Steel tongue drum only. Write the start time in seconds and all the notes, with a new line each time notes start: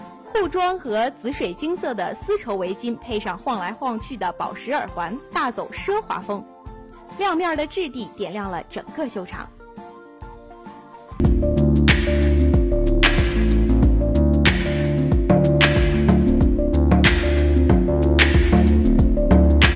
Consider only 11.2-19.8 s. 11.24 D4
11.43 D5
11.56 E4
11.75 D4
11.88 F4
12.07 D5
12.21 D4
12.39 C4
12.53 F4
12.72 D5
12.86 E4
13.04 D4
13.18 F4
13.36 A3
13.50 D4
13.69 C4
13.82 D4
14.01 D5
14.15 E4
14.34 D4
14.47 F4
14.66 D5
14.79 D4
14.98 C4
15.11 F4
15.30 D5
15.43 E4
15.62 D4
15.75 F4
15.94 A3
16.08 D4
16.26 C4
16.40 D4
16.59 D5
16.73 E4
16.91 D4
17.05 F4
17.23 D5
17.37 D4
17.56 C4
17.70 F4
17.88 D5
18.02 E4
18.20 D4
18.34 F4
18.53 A3
18.67 D4
18.85 C4
18.99 D4
19.17 D5
19.30 E4
19.49 D4
19.63 F4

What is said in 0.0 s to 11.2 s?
裤装和紫水晶色的丝绸围巾，配上晃来晃去的宝石耳环，大走奢华风。亮面的质地点亮了整个秀场。